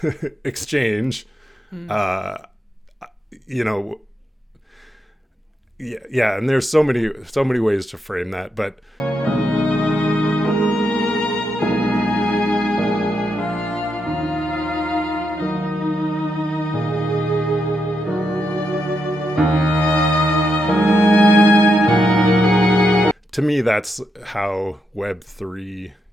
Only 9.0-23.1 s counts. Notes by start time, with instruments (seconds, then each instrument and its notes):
Already playing: cello C#3, grand piano F3 F4 A#4, viola A#3, violin C#4 C#5
9.25 grand piano B1, cello D#3, viola G#3, violin D#4 D#5
10.44 grand piano G#3 D#4 G#4, cello A#3, violin A#4 A#5
11.59 grand piano B1 F3 D#4 G#4, cello G#3, viola D#4, violin G#4 G#5
12.78 grand piano A#1 F3 D4 A#4, viola D4
13.37 cello F3, violin F4 F5
14.01 cello F3, viola D#4, violin F4 F5
14.06 grand piano D#2
15.38 cello D#3, grand piano F#3 D#4, violin D#4 D#5, viola D#4
15.42 grand piano A#4
16.74 grand piano A#2, viola G#4
18.06 cello D3, grand piano F#3 D#4 A#4, viola F#4, violin D5
19.36 grand piano D#2, cello D#3, viola D#4, violin D#5
20.66 grand piano F#3 D#4 A#4, cello G#3, violin G#5
21.87 grand piano A#2, cello F#3, violin A#4 F#5
22.43 violin G#4
23.04 grand piano F#3 D#4 A#4, violin A#4